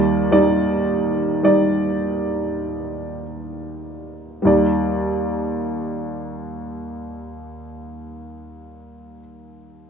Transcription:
0.00 4.42 D#2 medium
0.00 4.42 D#3 medium
0.00 0.18 G3 medium
0.00 0.18 D#4 medium
0.00 0.18 D5 medium
0.32 1.16 G3 medium
0.32 1.16 D#4 medium
0.32 1.16 D5 medium
1.43 3.21 G3 medium
1.43 3.21 D#4 medium
1.43 3.21 D5 medium
4.42 9.18 D#2 medium
4.42 9.15 G3 medium
4.42 9.18 D#4 soft
4.47 9.20 D5 medium

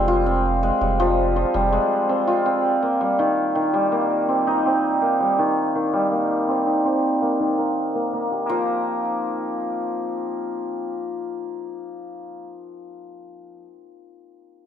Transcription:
0.00 0.71 F1 medium
0.00 0.98 F3 medium
0.00 0.80 G3 medium
0.00 0.62 G#3 medium
0.00 0.53 A#3 medium
0.00 0.26 C4 medium
0.00 0.34 D4 medium
0.08 2.27 F4 medium
0.26 2.09 C4 medium
0.63 1.71 G#3 medium
0.81 1.44 F1 loud
0.81 1.53 G3 medium
1.00 1.35 F3 loud
1.36 2.69 F3 medium
1.54 1.78 F1 medium
1.54 2.69 G3 medium
1.72 2.69 G#3 medium
2.09 2.45 C4 medium
2.27 5.64 F4 medium
2.46 4.28 C4 medium
2.82 3.92 A#3 medium
3.01 3.24 G3 medium
3.19 3.54 D#3 medium
3.55 5.37 D#3 medium
3.74 5.19 G3 medium
3.92 5.01 A#3 medium
4.29 4.65 C4 medium
4.47 6.66 D#4 loud
4.66 6.48 C4 medium
5.02 6.11 A#3 medium
5.20 5.43 G3 medium
5.39 5.74 D#3 medium
5.75 7.39 D#3 medium
5.93 7.45 G3 medium
6.12 7.21 A#3 medium
6.48 6.84 C4 medium
6.67 10.27 D#4 medium
6.85 10.85 C4 medium
7.22 7.95 A#3 medium
7.40 8.54 D#3 medium
7.58 10.41 A#4 medium
7.95 8.13 A#3 medium
8.13 12.42 A#3 medium
8.31 11.45 G4 medium
8.49 13.59 F3 medium

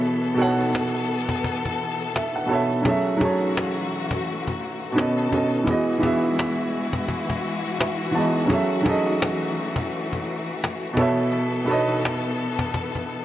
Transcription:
0.00 0.29 B2 medium
0.00 2.81 E3 medium
0.00 0.30 B3 medium
0.00 2.81 B3 medium
0.00 0.31 A4 medium
0.00 2.82 A4 medium
0.00 0.31 C#5 medium
0.00 0.33 E5 medium
0.00 shaker medium
0.24 shaker soft
0.34 1.62 B2 medium
0.34 1.63 B3 medium
0.34 1.64 A4 medium
0.34 cajon slap soft
0.34 shaker soft
0.40 1.65 C#5 medium
0.40 1.66 F#5 loud
0.59 shaker soft
0.72 cajon slap loud
0.72 shaker medium
0.94 cajon slap soft
0.94 shaker soft
1.09 cajon slap soft
1.29 cajon bass medium
1.29 shaker soft
1.44 cajon bass medium
1.44 shaker medium
1.64 cajon bass medium
1.64 shaker soft
1.99 cajon slap soft
1.99 shaker medium
2.14 2.34 E5 medium
2.14 cajon slap loud
2.14 cajon slap medium
2.14 shaker medium
2.35 2.49 F#5 medium
2.35 shaker soft
2.46 2.79 B2 medium
2.46 2.80 B3 medium
2.46 2.81 A4 medium
2.46 2.82 A5 medium
2.46 cajon slap soft
2.50 2.82 C#5 medium
2.50 2.83 E5 medium
2.50 shaker soft
2.71 shaker soft
2.82 4.94 E3 medium
2.82 3.15 F#3 medium
2.82 4.95 A3 medium
2.82 3.16 C#4 medium
2.82 4.94 F#4 medium
2.82 3.17 G#4 medium
2.82 cajon bass loud
2.82 shaker medium
2.87 3.17 A4 medium
2.87 3.19 E5 medium
3.06 shaker medium
3.16 4.44 F#3 medium
3.16 4.45 C#4 medium
3.21 4.46 G#4 medium
3.21 4.47 A4 medium
3.21 4.48 C#5 medium
3.21 cajon bass medium
3.21 shaker soft
3.41 shaker soft
3.55 cajon slap loud
3.55 cajon slap medium
3.55 shaker medium
3.78 cajon slap soft
3.78 shaker soft
3.91 cajon slap soft
4.11 cajon bass medium
4.11 shaker medium
4.25 cajon slap soft
4.25 shaker medium
4.47 cajon bass medium
4.47 shaker soft
4.61 cajon slap soft
4.81 cajon slap soft
4.81 shaker medium
4.92 5.26 B2 medium
4.92 5.27 B3 medium
4.92 5.28 C#4 medium
4.97 5.67 D#3 medium
4.97 5.67 B3 medium
4.97 5.67 A4 medium
4.97 5.29 A4 medium
4.97 5.30 D#5 medium
4.97 cajon slap loud
4.97 cajon slap medium
4.97 shaker medium
5.19 shaker soft
5.28 5.62 B2 medium
5.28 5.63 B3 medium
5.28 5.63 C#4 medium
5.32 5.64 A4 medium
5.32 5.65 D#5 medium
5.32 cajon bass medium
5.32 shaker soft
5.52 cajon slap soft
5.52 shaker soft
5.63 5.97 E3 medium
5.63 13.25 E3 medium
5.63 8.47 G#3 medium
5.63 5.98 B3 medium
5.63 8.47 E4 medium
5.63 10.92 F#4 medium
5.63 5.99 F#4 medium
5.63 cajon bass loud
5.63 shaker medium
5.69 6.00 G#4 medium
5.69 6.01 D#5 medium
5.90 shaker soft
5.98 7.26 E3 medium
5.98 7.27 B3 medium
5.98 7.28 F#4 medium
6.03 7.29 G#4 medium
6.03 7.30 E5 loud
6.03 cajon bass medium
6.03 shaker soft
6.24 shaker soft
6.38 cajon slap loud
6.38 cajon slap medium
6.38 shaker medium
6.59 cajon slap soft
6.59 shaker soft
6.73 cajon slap soft
6.93 cajon bass medium
6.93 shaker soft
7.08 cajon bass medium
7.08 shaker medium
7.29 cajon bass medium
7.29 shaker soft
7.63 cajon slap soft
7.63 shaker medium
7.79 8.12 E5 medium
7.79 cajon slap loud
7.79 shaker medium
8.01 shaker soft
8.11 8.44 E3 medium
8.11 8.45 B3 medium
8.11 8.46 F#4 medium
8.11 8.47 A5 medium
8.11 cajon slap soft
8.11 shaker soft
8.17 8.47 G#3 medium
8.17 8.48 D#5 medium
8.35 cajon slap soft
8.35 shaker soft
8.46 8.79 F#3 medium
8.46 10.94 A3 medium
8.46 8.80 C#4 medium
8.46 8.81 G#4 medium
8.46 cajon bass loud
8.46 shaker medium
8.51 8.82 A4 medium
8.51 8.83 E5 medium
8.71 shaker medium
8.82 10.09 F#3 medium
8.82 10.10 C#4 medium
8.82 10.11 G#4 medium
8.82 cajon bass medium
8.82 shaker soft
8.87 10.12 A4 medium
8.87 10.13 D#5 loud
9.06 shaker medium
9.19 cajon slap loud
9.19 shaker medium
9.23 cajon slap loud
9.42 cajon slap soft
9.42 shaker medium
9.56 cajon slap soft
9.76 cajon bass loud
9.76 shaker soft
9.91 cajon slap soft
9.91 shaker medium
10.11 cajon bass medium
10.11 shaker medium
10.27 cajon slap soft
10.47 cajon slap soft
10.47 shaker medium
10.61 cajon slap loud
10.61 cajon slap medium
10.61 shaker medium
10.83 shaker soft
10.93 11.58 B2 medium
10.93 11.59 B3 medium
10.93 13.25 B3 medium
10.93 13.25 A4 medium
10.93 11.60 A4 medium
10.93 cajon bass loud
10.93 shaker soft
10.99 11.61 C#5 medium
10.99 11.62 E5 loud
11.17 shaker soft
11.30 cajon slap soft
11.30 shaker medium
11.53 shaker medium
11.64 12.92 B2 medium
11.64 12.92 B3 medium
11.64 12.93 A4 medium
11.64 shaker soft
11.70 12.94 C#5 medium
11.70 12.95 D#5 loud
11.87 shaker medium
12.01 shaker medium
12.05 cajon slap loud
12.24 cajon slap soft
12.24 shaker medium
12.39 cajon slap soft
12.59 cajon bass loud
12.59 shaker medium
12.74 cajon bass medium
12.74 shaker medium
12.93 cajon bass medium
12.93 shaker soft
13.09 cajon slap soft

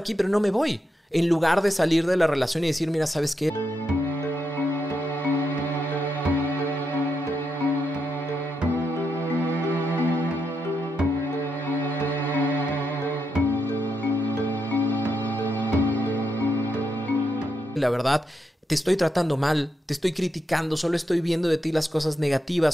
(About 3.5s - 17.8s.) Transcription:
3.50 3.90 A2 medium
3.50 3.85 C#3 medium
3.50 3.85 A3 medium
3.50 3.86 A4 medium
3.55 3.76 A4 medium
3.89 8.64 D3 medium
3.89 8.59 D3 medium
3.89 4.10 C#4 medium
3.89 8.59 C#4 medium
3.89 8.59 F#4 medium
3.89 frame drum medium
4.23 4.44 A4 medium
4.57 4.78 C#4 medium
4.90 5.11 A4 medium
4.90 frame drum soft
5.25 5.66 C#4 medium
5.58 frame drum soft
5.92 6.12 A4 medium
6.25 6.46 C#4 medium
6.25 frame drum medium
6.59 6.80 A4 medium
6.93 7.14 C#4 medium
7.27 7.48 A4 medium
7.27 frame drum soft
7.61 8.02 C#4 medium
7.95 frame drum soft
8.29 8.49 A4 medium
8.62 11.00 E3 medium
8.62 10.97 E3 medium
8.62 8.83 B3 medium
8.62 10.97 D4 medium
8.62 10.97 G4 medium
8.62 frame drum medium
8.97 9.17 G4 medium
9.30 9.51 B3 medium
9.64 9.84 G4 medium
9.98 10.39 B3 medium
10.31 frame drum soft
10.65 10.86 G4 medium
10.98 13.33 D3 medium
10.98 13.37 D3 medium
10.98 13.33 C#4 medium
10.98 11.20 C#4 medium
10.98 13.33 F#4 medium
10.98 frame drum medium
11.33 11.54 A4 medium
11.67 11.87 C#4 medium
12.00 12.21 A4 medium
12.00 frame drum soft
12.34 12.75 C#4 medium
12.68 frame drum soft
13.02 13.23 A4 medium
13.35 17.76 A2 medium
13.35 17.76 C#3 medium
13.35 15.70 A3 medium
13.35 13.56 C#4 medium
13.35 17.76 G4 medium
13.35 frame drum medium
13.69 13.90 A4 medium
14.03 14.24 C#4 medium
14.37 14.58 A4 medium
14.37 frame drum soft
14.71 15.12 C#4 medium
15.05 frame drum soft
15.39 15.59 A4 medium
15.72 17.76 B3 medium
15.72 15.93 C#4 medium
15.72 frame drum medium
16.06 16.27 A4 medium
16.40 16.61 C#4 medium
16.40 frame drum soft
16.74 16.95 A4 medium
16.74 frame drum soft
17.08 17.50 C#4 medium
17.42 frame drum soft

